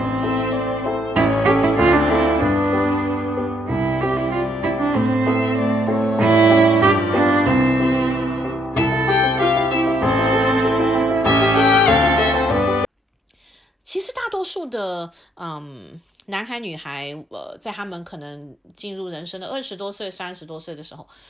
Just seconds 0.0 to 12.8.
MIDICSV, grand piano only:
0, 0, Header, 1, 2, 480
1, 0, Start_track
1, 0, Key_signature, 0, "major"
1, 0, Tempo, 627615
1, 888, Time_signature, 2, 2, 24, 8
1, 5213, Tempo, 644468
1, 7133, Tempo, 625652
1, 9784, End_track
2, 0, Start_track
2, 0, Title_t, "Grand piano"
2, 0, Program_c, 0, 0
2, 0, Note_on_c, 0, 33, 63
2, 60, Control_c, 0, 64, 127
2, 166, Note_off_c, 0, 33, 0
2, 175, Note_on_c, 0, 60, 49
2, 176, Note_on_c, 0, 64, 43
2, 182, Note_on_c, 0, 69, 52
2, 621, Note_off_c, 0, 60, 0
2, 621, Note_off_c, 0, 64, 0
2, 624, Note_off_c, 0, 69, 0
2, 655, Note_on_c, 0, 60, 52
2, 656, Note_on_c, 0, 64, 56
2, 660, Note_on_c, 0, 69, 51
2, 867, Note_off_c, 0, 60, 0
2, 867, Note_off_c, 0, 64, 0
2, 869, Note_off_c, 0, 69, 0
2, 885, Note_on_c, 0, 33, 81
2, 901, Control_c, 0, 64, 0
2, 1038, Control_c, 0, 64, 127
2, 1115, Note_off_c, 0, 33, 0
2, 1128, Note_on_c, 0, 61, 63
2, 1131, Note_on_c, 0, 67, 61
2, 1133, Note_on_c, 0, 69, 68
2, 1340, Note_off_c, 0, 61, 0
2, 1341, Note_off_c, 0, 67, 0
2, 1342, Note_off_c, 0, 69, 0
2, 1368, Note_on_c, 0, 38, 81
2, 1374, Control_c, 0, 64, 0
2, 1515, Control_c, 0, 64, 127
2, 1597, Note_off_c, 0, 38, 0
2, 1606, Note_on_c, 0, 60, 48
2, 1608, Note_on_c, 0, 65, 54
2, 1617, Note_on_c, 0, 69, 57
2, 1821, Note_off_c, 0, 60, 0
2, 1823, Note_off_c, 0, 65, 0
2, 1827, Note_off_c, 0, 69, 0
2, 1849, Note_on_c, 0, 43, 68
2, 1857, Control_c, 0, 64, 0
2, 1995, Control_c, 0, 64, 127
2, 2082, Note_off_c, 0, 43, 0
2, 2085, Note_on_c, 0, 59, 47
2, 2091, Note_on_c, 0, 67, 50
2, 2544, Note_off_c, 0, 59, 0
2, 2547, Note_off_c, 0, 67, 0
2, 2579, Note_on_c, 0, 59, 38
2, 2581, Note_on_c, 0, 67, 40
2, 2798, Note_off_c, 0, 59, 0
2, 2799, Note_off_c, 0, 67, 0
2, 2825, Note_on_c, 0, 36, 54
2, 2836, Control_c, 0, 64, 0
2, 2976, Control_c, 0, 64, 127
2, 3060, Note_off_c, 0, 36, 0
2, 3077, Note_on_c, 0, 60, 45
2, 3077, Note_on_c, 0, 64, 42
2, 3078, Note_on_c, 0, 67, 47
2, 3523, Note_off_c, 0, 60, 0
2, 3523, Note_off_c, 0, 64, 0
2, 3524, Note_off_c, 0, 67, 0
2, 3547, Note_on_c, 0, 60, 42
2, 3551, Note_on_c, 0, 64, 45
2, 3552, Note_on_c, 0, 67, 46
2, 3763, Note_off_c, 0, 60, 0
2, 3765, Note_off_c, 0, 64, 0
2, 3765, Note_off_c, 0, 67, 0
2, 3784, Note_on_c, 0, 45, 58
2, 3802, Control_c, 0, 64, 0
2, 3924, Control_c, 0, 64, 127
2, 4017, Note_off_c, 0, 45, 0
2, 4023, Note_on_c, 0, 60, 51
2, 4027, Note_on_c, 0, 64, 48
2, 4031, Note_on_c, 0, 69, 56
2, 4467, Note_off_c, 0, 60, 0
2, 4469, Note_off_c, 0, 64, 0
2, 4471, Note_off_c, 0, 69, 0
2, 4491, Note_on_c, 0, 60, 54
2, 4494, Note_on_c, 0, 64, 55
2, 4497, Note_on_c, 0, 69, 61
2, 4709, Note_off_c, 0, 60, 0
2, 4710, Note_off_c, 0, 64, 0
2, 4712, Note_off_c, 0, 69, 0
2, 4732, Note_on_c, 0, 45, 77
2, 4751, Control_c, 0, 64, 0
2, 4855, Control_c, 0, 64, 127
2, 4966, Note_off_c, 0, 45, 0
2, 4967, Note_on_c, 0, 61, 60
2, 4969, Note_on_c, 0, 64, 68
2, 4976, Note_on_c, 0, 67, 67
2, 5186, Note_off_c, 0, 61, 0
2, 5187, Note_off_c, 0, 64, 0
2, 5191, Note_off_c, 0, 67, 0
2, 5211, Note_on_c, 0, 43, 78
2, 5227, Control_c, 0, 64, 0
2, 5329, Control_c, 0, 64, 127
2, 5442, Note_off_c, 0, 43, 0
2, 5451, Note_on_c, 0, 59, 57
2, 5453, Note_on_c, 0, 65, 55
2, 5456, Note_on_c, 0, 67, 58
2, 5669, Note_off_c, 0, 59, 0
2, 5670, Note_off_c, 0, 65, 0
2, 5671, Note_off_c, 0, 67, 0
2, 5694, Note_on_c, 0, 36, 64
2, 5709, Control_c, 0, 64, 0
2, 5850, Control_c, 0, 64, 127
2, 5930, Note_off_c, 0, 36, 0
2, 5941, Note_on_c, 0, 60, 44
2, 5944, Note_on_c, 0, 64, 42
2, 5947, Note_on_c, 0, 67, 46
2, 6394, Note_off_c, 0, 60, 0
2, 6396, Note_off_c, 0, 64, 0
2, 6397, Note_off_c, 0, 67, 0
2, 6420, Note_on_c, 0, 60, 35
2, 6424, Note_on_c, 0, 67, 41
2, 6426, Note_on_c, 0, 64, 36
2, 6637, Note_off_c, 0, 60, 0
2, 6639, Note_off_c, 0, 67, 0
2, 6640, Note_off_c, 0, 64, 0
2, 6660, Note_on_c, 0, 36, 66
2, 6676, Control_c, 0, 64, 0
2, 6780, Note_on_c, 0, 64, 54
2, 6810, Control_c, 0, 64, 127
2, 6894, Note_on_c, 0, 67, 55
2, 6969, Note_off_c, 0, 64, 0
2, 7013, Note_on_c, 0, 60, 58
2, 7085, Note_off_c, 0, 67, 0
2, 7129, Note_on_c, 0, 67, 60
2, 7205, Note_off_c, 0, 60, 0
2, 7262, Note_on_c, 0, 64, 61
2, 7325, Note_off_c, 0, 67, 0
2, 7379, Note_on_c, 0, 60, 53
2, 7451, Note_off_c, 0, 64, 0
2, 7497, Note_on_c, 0, 64, 60
2, 7569, Note_off_c, 0, 60, 0
2, 7586, Note_off_c, 0, 36, 0
2, 7612, Note_on_c, 0, 33, 76
2, 7616, Note_off_c, 0, 64, 0
2, 7630, Control_c, 0, 64, 0
2, 7739, Note_on_c, 0, 64, 57
2, 7759, Control_c, 0, 64, 127
2, 7850, Note_on_c, 0, 69, 70
2, 7928, Note_off_c, 0, 64, 0
2, 7978, Note_on_c, 0, 60, 72
2, 8042, Note_off_c, 0, 69, 0
2, 8094, Note_on_c, 0, 69, 71
2, 8165, Note_off_c, 0, 60, 0
2, 8209, Note_on_c, 0, 64, 71
2, 8282, Note_off_c, 0, 69, 0
2, 8324, Note_on_c, 0, 60, 62
2, 8399, Note_off_c, 0, 64, 0
2, 8446, Note_on_c, 0, 64, 69
2, 8516, Note_off_c, 0, 60, 0
2, 8536, Note_off_c, 0, 33, 0
2, 8560, Note_on_c, 0, 33, 84
2, 8565, Note_off_c, 0, 64, 0
2, 8578, Control_c, 0, 64, 0
2, 8680, Note_on_c, 0, 67, 66
2, 8697, Control_c, 0, 64, 127
2, 8801, Note_on_c, 0, 69, 71
2, 8873, Note_off_c, 0, 67, 0
2, 8921, Note_on_c, 0, 61, 66
2, 8993, Note_off_c, 0, 69, 0
2, 9025, Note_off_c, 0, 33, 0
2, 9037, Note_on_c, 0, 38, 82
2, 9041, Note_off_c, 0, 61, 0
2, 9055, Control_c, 0, 64, 0
2, 9156, Note_on_c, 0, 65, 64
2, 9195, Control_c, 0, 64, 127
2, 9273, Note_on_c, 0, 69, 64
2, 9352, Note_off_c, 0, 65, 0
2, 9400, Note_on_c, 0, 60, 53
2, 9473, Note_off_c, 0, 69, 0
2, 9510, Note_off_c, 0, 38, 0
2, 9519, Note_on_c, 0, 43, 69
2, 9525, Note_off_c, 0, 60, 0
2, 9540, Control_c, 0, 64, 0
2, 9647, Note_on_c, 0, 67, 52
2, 9670, Control_c, 0, 64, 127
2, 9784, Note_off_c, 0, 43, 0
2, 9784, Note_off_c, 0, 67, 0
2, 9784, End_track
0, 0, End_of_file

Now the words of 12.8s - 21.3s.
其实大多数的嗯。男孩女孩，呃，在他们可能进入人生的二十多岁、三十多岁的时候，